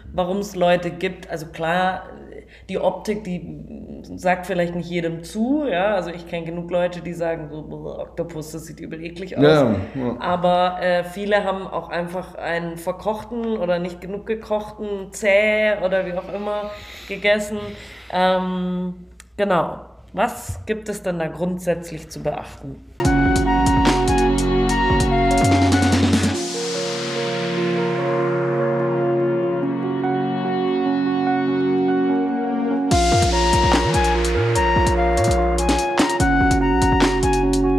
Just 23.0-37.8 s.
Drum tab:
CC |------------------------------------------------|------------------------------------------------|------------------------------------------------|------------------------------------------------|
HH |x--------x--------x-----------x--x-----x--------|x--------x--------x-x-x-------x--x--x-----o--x--|------------------------------------------------|------------------------------------------------|
CP |------------------------x-----------------------|------------------------------------------------|------------------------------------------------|------------------------------------------------|
SD |------------------------o-----------------------|------------------------o--o--o--o--o--o--o--o--|------------------------------------------------|------------------------------------------------|

CC |------------------------------------------------|------------------------------------------------|x-----------------------------------------------|------------------------------------------------|
HH |------------------------------------------------|------------------------------------------------|x--------x--------x-----------x--x-----x--------|x--------x--------x-x-x-------x--x--x-----x--x--|
CP |------------------------------------------------|------------------------------------------------|------------------------x-----------------------|------------------------------------------x-----|
SD |------------------------------------------------|------------------------------------------------|------------------------o-----------------------|---------------------------------o--------o-----|

CC |------------------------------------------------|
HH |x--------x--------x-----------x--x-----x--------|
CP |------------------------x-----------------------|
SD |------------------------o-----------------------|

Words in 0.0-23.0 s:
warum es Leute gibt, also klar, die Optik, die sagt vielleicht nicht jedem zu, ja, also ich kenne genug Leute, die sagen so, Oktopus, das sieht übel eklig aus, ja, ja. aber äh, viele haben auch einfach einen verkochten oder nicht genug gekochten, zäh oder wie auch immer gegessen, ähm, genau. Was gibt es dann da grundsätzlich zu beachten